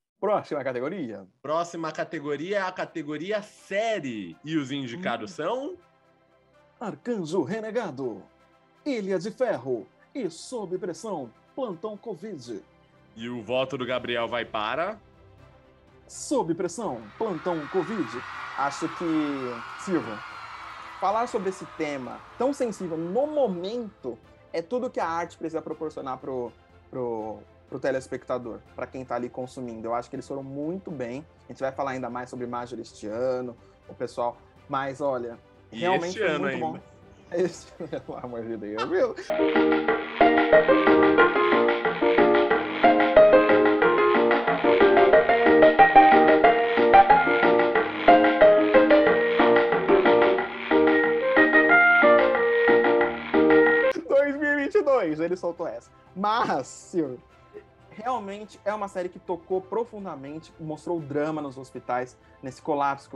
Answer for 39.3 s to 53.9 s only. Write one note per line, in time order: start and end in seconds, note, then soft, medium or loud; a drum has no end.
39.30 39.55 A#1 medium
39.30 39.68 D#5 medium
39.38 39.44 D#4 medium
39.38 39.44 G4 medium
39.38 39.44 A#4 medium
39.55 39.70 F2 medium
39.55 39.72 D#4 medium
39.55 39.72 G4 medium
39.55 39.72 A#4 medium
39.55 bombo low medium
39.55 bombo rim medium
39.55 high conga medium
39.55 short guiro medium
39.71 39.86 D#2 medium
39.71 bombo rim medium
39.71 short guiro medium
39.88 40.41 D#2 medium
39.88 bombo low medium
39.88 bombo rim medium
39.88 cowbell medium
39.88 high conga soft
39.88 long guiro medium
40.21 40.38 D#4 medium
40.21 40.38 G4 medium
40.21 40.51 A#4 medium
40.21 40.38 A#4 medium
40.21 40.51 F5 medium
40.21 bombo rim medium
40.21 high conga medium
40.21 short guiro medium
40.37 bombo rim medium
40.37 short guiro medium
40.53 40.80 A#1 medium
40.53 40.61 A#4 medium
40.53 40.58 D#5 loud
40.53 bombo low medium
40.53 bombo rim medium
40.53 cowbell medium
40.53 high conga soft
40.53 low conga medium
40.53 long guiro medium
40.68 40.76 D#4 medium
40.68 41.15 G4 medium
40.68 40.76 G4 medium
40.68 41.20 C5 medium
40.68 40.76 C5 medium
40.86 41.13 C2 medium
40.86 41.09 D#4 medium
40.86 41.10 G4 medium
40.86 41.10 A#4 medium
40.86 bombo rim medium
40.86 high conga medium
40.86 low timbale medium
40.86 short guiro medium
41.03 bombo rim medium
41.03 short guiro medium
41.18 41.72 A#1 loud
41.18 41.26 F4 medium
41.18 41.23 A#4 medium
41.18 bombo low medium
41.18 bombo rim medium
41.18 cowbell loud
41.18 high conga soft
41.18 long guiro medium
41.35 41.66 F4 medium
41.35 41.66 G#4 medium
41.52 41.69 D4 medium
41.52 41.69 F4 medium
41.52 41.70 A#4 medium
41.52 bombo rim medium
41.52 high conga medium
41.52 short guiro medium
41.68 bombo rim medium
41.68 short guiro medium
41.85 42.11 F2 medium
41.85 bombo low medium
41.85 bombo rim medium
41.85 cowbell medium
41.85 high conga soft
41.85 low conga medium
41.85 long guiro medium
42.01 42.07 D4 medium
42.01 42.07 F4 medium
42.01 42.07 A#4 medium
42.17 42.44 F2 medium
42.17 42.41 D4 medium
42.17 42.41 F4 medium
42.17 42.41 G#4 loud
42.17 bombo rim medium
42.17 high conga medium
42.17 low conga medium
42.17 short guiro medium
42.34 bombo rim medium
42.34 short guiro medium
42.50 43.03 G#1 loud
42.50 bombo low medium
42.50 bombo rim medium
42.50 cowbell loud
42.50 high conga soft
42.50 long guiro medium
42.83 43.01 D#4 medium
42.83 43.01 G#4 medium
42.83 43.01 C5 medium
42.83 43.15 C5 medium
42.83 43.16 F5 loud
42.83 bombo rim medium
42.83 high conga medium
42.83 short guiro medium
43.00 bombo rim medium
43.00 short guiro medium
43.16 43.43 D#2 medium
43.16 43.32 G#4 medium
43.16 43.32 D#5 loud
43.16 bombo low medium
43.16 bombo rim medium
43.16 cowbell medium
43.16 high conga soft
43.16 low conga medium
43.16 long guiro medium
43.32 43.38 D#4 medium
43.32 43.39 G#4 medium
43.32 43.79 G#4 medium
43.32 43.78 C5 medium
43.32 43.39 D#5 medium
43.48 43.75 F2 medium
43.48 43.72 D#4 medium
43.48 43.72 G#4 medium
43.48 43.72 C5 medium
43.48 bombo rim medium
43.48 high conga medium
43.48 low timbale medium
43.48 short guiro medium
43.65 bombo rim medium
43.65 short guiro medium
43.82 44.34 A#1 medium
43.82 43.97 F4 medium
43.82 43.97 A#4 medium
43.82 bombo low medium
43.82 bombo rim medium
43.82 cowbell loud
43.82 high conga soft
43.82 low conga medium
43.82 long guiro medium
43.98 44.29 F4 medium
43.98 44.29 G#4 medium
44.14 44.32 D4 medium
44.14 44.32 F4 medium
44.14 44.32 A#4 medium
44.14 bombo rim medium
44.14 high conga medium
44.14 short guiro medium
44.31 bombo rim medium
44.31 high timbale medium
44.31 short guiro medium
44.47 44.74 F2 medium
44.47 bombo low medium
44.47 bombo rim medium
44.47 cowbell medium
44.47 high conga soft
44.47 low conga medium
44.47 high timbale medium
44.47 long guiro medium
44.64 44.70 D4 medium
44.64 44.70 F4 medium
44.64 44.70 A#4 medium
44.64 low timbale medium
44.80 45.07 F2 medium
44.80 45.03 D4 medium
44.80 45.03 F4 medium
44.80 45.03 G4 loud
44.80 bombo rim medium
44.80 high conga medium
44.80 low timbale medium
44.80 short guiro medium
44.97 45.12 C5 medium
44.97 45.12 F5 medium
44.97 bombo rim medium
44.97 low timbale medium
44.97 short guiro medium
45.13 45.66 D#2 loud
45.13 45.21 A#4 medium
45.13 45.18 D#5 medium
45.13 bombo low medium
45.13 bombo rim medium
45.13 cowbell loud
45.13 high conga soft
45.13 long guiro medium
45.29 45.60 A#4 medium
45.29 45.62 F5 medium
45.45 45.63 D#4 medium
45.45 45.63 G4 medium
45.45 45.63 A#4 medium
45.45 bombo rim medium
45.45 high conga medium
45.45 short guiro medium
45.62 45.70 A#4 medium
45.62 45.67 D#5 medium
45.62 bombo rim medium
45.62 short guiro medium
45.79 46.05 A#1 medium
45.79 45.86 D#5 medium
45.79 45.84 G5 medium
45.79 bombo low medium
45.79 bombo rim medium
45.79 cowbell medium
45.79 high conga soft
45.79 low conga medium
45.79 long guiro medium
45.95 46.01 D#4 medium
45.95 46.01 G4 medium
45.95 46.01 C5 medium
45.95 46.26 D#5 medium
45.95 46.26 G5 medium
46.11 46.38 A#1 medium
46.11 46.34 D#4 medium
46.11 46.35 G4 medium
46.11 46.35 A#4 medium
46.11 bombo rim medium
46.11 high conga medium
46.11 low timbale medium
46.11 short guiro medium
46.28 46.36 A#4 medium
46.28 46.34 D#5 medium
46.28 bombo rim medium
46.28 short guiro medium
46.44 46.97 A#1 loud
46.44 46.90 A#4 medium
46.44 46.90 F5 medium
46.44 bombo low medium
46.44 bombo rim medium
46.44 cowbell loud
46.44 high conga soft
46.44 long guiro medium
46.77 46.94 D4 medium
46.77 46.94 F4 medium
46.77 46.95 A#4 medium
46.77 bombo rim medium
46.77 high conga medium
46.77 short guiro medium
46.93 47.02 D5 medium
46.93 46.99 G5 loud
46.93 bombo rim medium
46.93 short guiro medium
47.09 47.36 F2 medium
47.09 47.56 F5 medium
47.09 47.56 G#5 loud
47.09 bombo low medium
47.09 bombo rim medium
47.09 cowbell medium
47.09 high conga soft
47.09 low conga medium
47.09 long guiro medium
47.26 47.32 D4 medium
47.26 47.32 F4 medium
47.26 47.32 A#4 medium
47.43 47.69 F2 medium
47.43 47.66 D4 medium
47.43 47.66 F4 medium
47.43 47.66 A#4 medium
47.43 bombo rim medium
47.43 high conga medium
47.43 low conga medium
47.43 low timbale medium
47.43 short guiro medium
47.59 bombo rim medium
47.59 short guiro medium
47.75 48.28 G#1 loud
47.75 bombo low medium
47.75 bombo rim medium
47.75 cowbell loud
47.75 high conga soft
47.75 long guiro medium
48.08 48.25 D#4 medium
48.08 48.25 G#4 medium
48.08 48.26 C5 medium
48.08 48.39 C5 medium
48.08 48.41 F5 medium
48.08 bombo rim medium
48.08 high conga medium
48.08 short guiro medium
48.24 bombo rim medium
48.24 short guiro medium
48.41 48.67 D#2 medium
48.41 48.72 G#4 medium
48.41 48.72 D#5 medium
48.41 bombo low medium
48.41 bombo rim medium
48.41 cowbell medium
48.41 high conga soft
48.41 low conga medium
48.41 long guiro medium
48.58 48.63 D#4 medium
48.58 48.63 G#4 medium
48.58 48.64 D#5 medium
48.73 49.00 D#2 medium
48.73 48.97 D#4 medium
48.73 48.97 G#4 medium
48.73 48.82 G#4 medium
48.73 48.79 C5 medium
48.73 48.97 C5 medium
48.73 bombo rim medium
48.73 high conga medium
48.73 short guiro medium
48.90 50.02 A#4 medium
48.90 50.01 D5 loud
48.90 bombo rim medium
48.90 short guiro medium
49.06 49.59 A#1 loud
49.06 bombo low medium
49.06 bombo rim medium
49.06 cowbell loud
49.06 high conga soft
49.06 long guiro medium
49.39 49.56 D4 medium
49.39 49.57 F4 medium
49.39 49.57 A#4 medium
49.39 bombo rim medium
49.39 high conga medium
49.39 high timbale loud
49.39 short guiro medium
49.56 bombo rim medium
49.56 short guiro medium
49.72 49.99 F2 medium
49.72 bombo low medium
49.72 bombo rim medium
49.72 cowbell medium
49.72 high conga soft
49.72 low conga medium
49.72 low timbale medium
49.72 long guiro medium
49.88 49.94 D4 medium
49.88 49.94 F4 medium
49.88 49.95 G4 medium
49.88 low timbale loud
50.05 50.32 F2 medium
50.05 50.28 D4 medium
50.05 50.28 F4 medium
50.05 50.28 A#4 medium
50.05 bombo low medium
50.05 bombo rim medium
50.05 high conga medium
50.05 short guiro medium
50.21 bombo rim medium
50.21 low timbale medium
50.21 short guiro medium
50.38 50.91 D#2 medium
50.38 bombo low medium
50.38 bombo rim medium
50.38 high conga soft
50.38 long guiro medium
50.70 50.94 D#4 medium
50.70 50.94 G4 medium
50.70 50.94 A#4 medium
50.70 bombo rim medium
50.70 high conga medium
50.70 short guiro medium
50.87 51.18 A#4 medium
50.87 bombo rim medium
50.87 short guiro medium
51.03 51.30 A#1 medium
51.03 bombo low medium
51.03 bombo rim medium
51.03 high conga soft
51.03 long guiro medium
51.21 51.36 C5 medium
51.36 51.63 D#2 medium
51.36 51.42 D#4 medium
51.36 51.42 G4 medium
51.36 51.43 C5 medium
51.36 51.45 D#5 medium
51.36 bombo rim medium
51.36 high conga medium
51.36 short guiro medium
51.53 51.69 D#4 medium
51.53 51.69 G4 medium
51.53 51.70 A#4 medium
51.53 51.61 D#5 medium
51.53 bombo rim medium
51.53 short guiro medium
51.69 52.22 A#1 loud
51.69 52.00 F5 loud
51.69 bombo low medium
51.69 bombo rim medium
51.69 long guiro medium
52.02 52.25 D4 medium
52.02 52.25 F4 medium
52.02 52.26 A#4 medium
52.02 52.18 D5 medium
52.02 bombo rim medium
52.02 high conga medium
52.02 short guiro medium
52.18 52.38 C5 medium
52.18 bombo rim medium
52.18 short guiro medium
52.35 52.61 F2 medium
52.35 52.85 A#4 medium
52.35 bombo low medium
52.35 bombo rim medium
52.35 high conga soft
52.35 long guiro medium
52.68 52.94 A#1 medium
52.68 52.74 D4 medium
52.68 52.74 F4 medium
52.68 52.74 A#4 medium
52.68 bombo rim medium
52.68 high conga medium
52.68 short guiro medium
52.84 53.01 D4 medium
52.84 53.01 F4 medium
52.84 53.01 A#4 medium
52.84 bombo rim medium
52.84 short guiro medium
53.01 53.53 D#2 medium
53.01 bombo low medium
53.01 bombo rim medium
53.01 high conga soft
53.01 long guiro medium
53.33 53.57 D#4 medium
53.33 53.57 G4 medium
53.33 53.57 A#4 medium
53.33 bombo rim medium
53.33 high conga medium
53.33 short guiro medium
53.50 53.81 A#4 medium
53.50 bombo rim medium
53.50 short guiro medium
53.66 53.92 A#1 medium
53.66 bombo low medium
53.66 bombo rim medium
53.66 high conga soft
53.66 long guiro medium
53.83 53.90 C5 medium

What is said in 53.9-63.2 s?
2022, ele soltou essa. Mas, Silvio, realmente é uma série que tocou profundamente, mostrou o drama nos hospitais, nesse colapso que